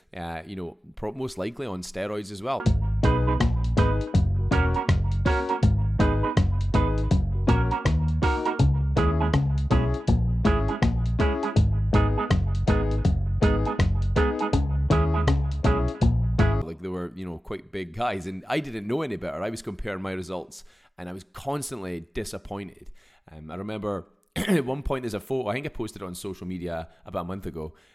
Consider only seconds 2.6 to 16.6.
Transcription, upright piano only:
3.03 D#4 G#4 B4
3.77 D#4 G#4 B4
4.38 F#4 A#4
4.51 C#4 F#4 A#4
5.25 C#4 F#4 A#4
5.99 D#4 G#4 B4
6.74 D#4 G#4 B4
7.34 F#4 A#4
7.47 C#4 F#4 A#4
8.22 D#4 F#4 A#4
8.96 C#4 E4 G#4
9.71 C#4 E4 G#4
10.45 C#4 E4 G#4
11.19 C#4 E4 G#4
11.93 B3 D#4 G#4
12.67 B3 D#4 G#4
13.41 B3 D#4 G#4
14.16 B3 D#4 G#4
14.90 C#4 E4 G#4
15.64 C#4 E4 G#4
16.38 C#4 E4 G#4

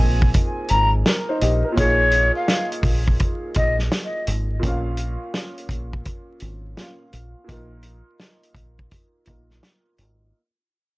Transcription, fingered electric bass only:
Already playing: A#1
0.71 G#1
1.42 A#1
1.77 A#1
2.83 A#1
3.56 A#1
4.28 G#1
4.63 A#1
5.69 A#1
6.42 G#1
7.13 A#1
7.49 A#1
8.55 A#1
9.27 A#1
9.99 G#1

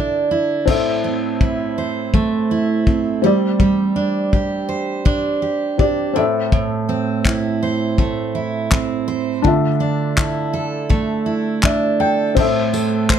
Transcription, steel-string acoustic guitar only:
Already playing: D3 D4 E4 A4
0.31 E4
0.68 A2
1.04 C4
1.41 E4
1.78 C5
2.14 A3
2.51 E4
2.87 C4
3.24 G3
3.60 G3
3.96 D4
4.33 G4
4.69 C5
5.05 D4
5.42 G4
5.80 D4
6.16 A2
6.53 A2
6.89 C4
7.26 E4
7.63 C5
7.99 A3
8.35 E4
8.71 C4
9.08 C5
9.44 D3
9.80 D4
10.17 E4
10.53 A4
10.89 A3
11.26 E4
11.64 D4
12.00 A4
12.36 A2 C5
12.73 A4
13.10 C5

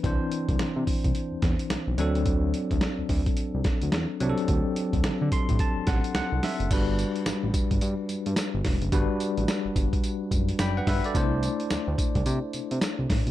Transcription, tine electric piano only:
0.03 E3 C4 D4 C5
1.98 F#3 C4 D4 A4
4.21 F#3 C4 D4 G4
4.29 A4
5.33 C6
5.60 A5
5.88 F#5
6.16 F#5
6.44 E5
6.71 G3 D4 F#4 B4
8.92 G3 D4 F#4 B4
10.60 D5 G5 B5
10.77 B4 F#5
10.88 B4 E5
11.05 A4 D5
11.14 A3 D4 E4 C5

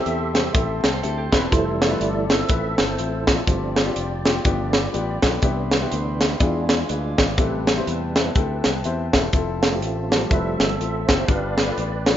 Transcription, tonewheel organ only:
Already playing: G4 A4 E5
0.34 C3 G3 B3
1.51 E3 G3 A3 E4 A4 C5
1.81 A4 D5
2.31 C4 A4 E5
2.79 E4 A4 C5
3.28 F4 D5
3.47 F3 A3 C4
4.45 F3 A3 B3
5.43 E3 B3 D4
6.40 G#3 D4 F4
7.37 C3 G3 B4
8.15 C3 G3 B3
9.62 A3 C4 F4
10.09 F3 G3 A3 G4
10.30 C4 A4 E5
11.07 C5
11.26 B4 D5 F5
12.05 F3 A3 B3

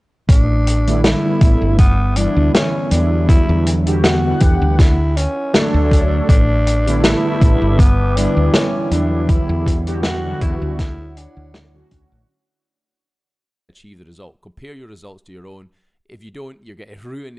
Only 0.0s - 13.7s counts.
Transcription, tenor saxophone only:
0.29 D4
1.04 E4
1.79 B3
2.17 D4
2.54 C#4
2.92 D4
3.29 E4
4.04 F#4
4.41 G4
4.79 E4
5.17 C#4
5.54 D4
6.29 D4
7.04 E4
7.79 B3
8.17 D4
8.54 C#4
8.92 D4
9.30 E4
10.05 F#4
10.42 E4
10.80 E4
11.17 D4

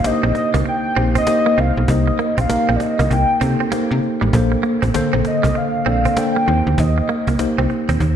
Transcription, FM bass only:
0.24 A#1
0.54 C2
0.97 A#1
1.58 C2
1.77 B1
1.88 C2
2.38 A#1
2.50 A#1
2.69 A#1
3.00 C2
3.11 C2
3.41 C3
3.91 C3
4.22 A1
4.33 A#1
4.83 A1
4.95 A#1
5.14 A#1
5.44 C2
5.86 A#1
6.48 D#2
6.67 D2
6.78 D#2
7.28 C2
7.58 C2
7.89 D#2
8.00 D#2

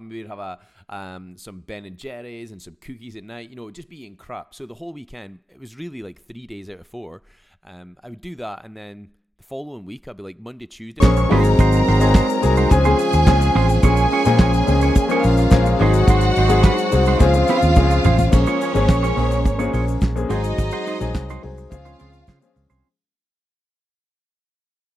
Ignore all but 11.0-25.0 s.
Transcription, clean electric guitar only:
11.03 muted clean electric guitar stroke
11.17 muted clean electric guitar stroke
11.31 G#3 D#4 F#4 C5
11.45 muted clean electric guitar stroke
11.59 G#3 D#4 F#4 C5
11.87 G#3 D#4 F#4 C5
12.01 G#3 D#4 F#4 C5
12.15 G#3 D#4 F#4 C5
12.29 muted clean electric guitar stroke
12.43 muted clean electric guitar stroke
12.57 G#3 D#4 F#4 C5
12.85 C4 F4 G#4 C5
13.14 muted clean electric guitar stroke
13.28 muted clean electric guitar stroke
13.41 muted clean electric guitar stroke
13.55 C4 F4 G#4 C5
13.69 muted clean electric guitar stroke
13.83 C#4 F4 G#4 C#5
14.12 C#4 F4 G#4 C#5
14.25 C#4 F4 G#4 C#5
14.40 C#4 F4 G#4 C#5
14.54 muted clean electric guitar stroke
14.68 muted clean electric guitar stroke
14.83 C#4 F4 G#4 C#5
14.97 muted clean electric guitar stroke
15.11 C#4 F4 G#4 C#5
15.39 muted clean electric guitar stroke
15.53 muted clean electric guitar stroke
15.67 muted clean electric guitar stroke
15.81 G#3 D#4 F#4 C5
15.95 muted clean electric guitar stroke
16.09 G#3 D#4 F#4 C5
16.37 G#3 D#4 F#4 C5
16.51 G#3 D#4 F#4 C5
16.65 G#3 D#4 F#4 C5
16.79 muted clean electric guitar stroke
16.93 muted clean electric guitar stroke
17.08 G#3 D#4 F#4 C5
17.35 muted clean electric guitar stroke
17.49 C4 F4 G#4 C5
17.63 muted clean electric guitar stroke
17.77 muted clean electric guitar stroke
17.91 muted clean electric guitar stroke
18.05 C4 F4 G#4 C5
18.20 muted clean electric guitar stroke
18.33 muted clean electric guitar stroke
18.47 C#4 F4 G#4 C#5
18.61 C#4 F4 G#4 C#5
18.75 muted clean electric guitar stroke
18.90 muted clean electric guitar stroke
19.03 C#4 F4 G#4 C#5
19.17 muted clean electric guitar stroke
19.31 muted clean electric guitar stroke
19.45 muted clean electric guitar stroke
19.59 C#4 F4 G#4 C#5
19.73 C#4 F4 G#4 C#5
19.87 muted clean electric guitar stroke
20.02 muted clean electric guitar stroke
20.16 muted clean electric guitar stroke
20.30 G#3 D#4 F#4 C5
20.45 muted clean electric guitar stroke
20.58 muted clean electric guitar stroke
20.73 G#3 D#4 F#4 C5
20.87 G#3 D#4 F#4 C5
21.01 muted clean electric guitar stroke
21.16 muted clean electric guitar stroke
21.30 G#3 D#4 F#4 C5
21.58 muted clean electric guitar stroke
21.71 muted clean electric guitar stroke
21.85 C4 F4 G#4 C5
22.00 C4 F4 G#4 C5
22.13 muted clean electric guitar stroke
22.28 C4 F4 G#4 C5
22.41 muted clean electric guitar stroke
22.56 muted clean electric guitar stroke
22.70 C4 F4 G#4 C5

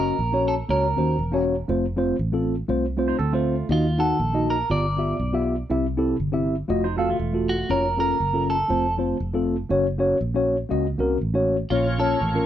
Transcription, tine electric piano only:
Already playing: A#3 C#4 F#4
0.00 D#5
0.32 A#3 C#4 F#4 C#5
0.68 A#3 C#4 F#4 C#5
0.96 A#3 C#4 F#4 C5
1.32 A#3 C#4 F#4 C#5
1.68 A3 C4 F4 C5
1.97 A3 C4 F4 C5
2.32 A3 C4 F4 A4
2.68 A3 C4 F4 C5
2.97 A3 C4 F4 C5
3.32 A3 C4 F4 C5
3.69 D#3 A#3 D#4 F#4 D#5
3.98 A#3 D#4 F#4 F#5
4.33 A#3 D#4 F#4 D#5
4.70 G2 B3 F4 G4 D5
4.97 B3 F4 G4 E5
5.33 B3 F4 G4 E5
5.70 C3 C4 E4 G4 E5
5.97 C4 E4 G4 A4
6.32 C4 E4 G4 E5
6.68 A3 F4 F#4 D#5
6.97 A3 F4 F#4 F5
7.33 A3 F4 F#4 A4
7.69 A#3 C#4 F4 C#5
7.97 A#3 C#4 F4 A4
8.33 A#3 C#4 F4 A4
8.68 A3 C4 F4 C5
8.97 A3 C4 F4 C5
9.33 A3 C4 F4 A4
9.69 A#3 C#4 F#4 C#5
9.98 A#3 C#4 F#4 C#5
10.34 A#3 C#4 F#4 C#5
10.69 A#3 C#4 F#4 D#5
10.98 A#3 C#4 F#4 A#4
11.34 A#3 C#4 F#4 C#5
11.70 A#2 A#3 C#4 F4 C#5
11.99 A#3 C#4 F4 C#5
12.34 A#3 C#4 F4 A#4

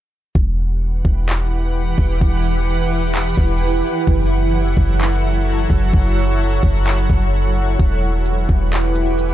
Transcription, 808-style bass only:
0.35 E1
1.05 E1
1.98 E1
2.21 E1
3.38 E1
4.07 F#1
4.77 F#1
5.70 F#1
5.94 F#1
6.63 F#1
7.10 F#1
7.79 E1
8.49 E1

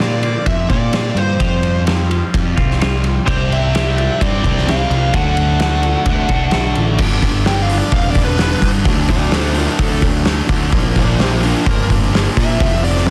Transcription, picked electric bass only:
Already playing: A#2
0.47 F2
0.70 A#2
1.15 G2
1.41 F2
2.34 F2
2.58 C2
3.27 C2
4.22 G2
4.44 C2
4.90 C2
5.13 D2
6.06 D2
6.29 C2
6.54 B1
6.77 A1
6.99 G1
7.92 E1
8.62 G2
8.85 D2
9.79 D2
10.49 D2
10.72 A#1
11.66 G1
12.37 A#2
12.60 F1

